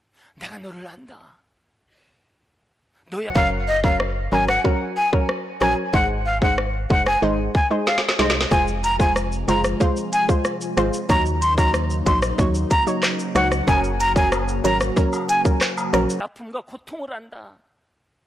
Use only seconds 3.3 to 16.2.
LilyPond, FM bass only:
\new Staff \with { instrumentName = "FM bass" } { \clef bass \time 4/4 \key f \phrygian \tempo 4 = 93 ges,,4. aes,,8 r4. bes,,16 r16 | aes,,4. ges,,8 aes,,8 r4 c,8 | f,,4. ges,,8 r4. aes,,16 r16 | ees,4. bes,,8 ees,8 r4 des,8 |
ges,,4. aes,,8 r4. bes,,16 r16 | }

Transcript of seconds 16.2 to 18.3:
아픔과 고통을 안다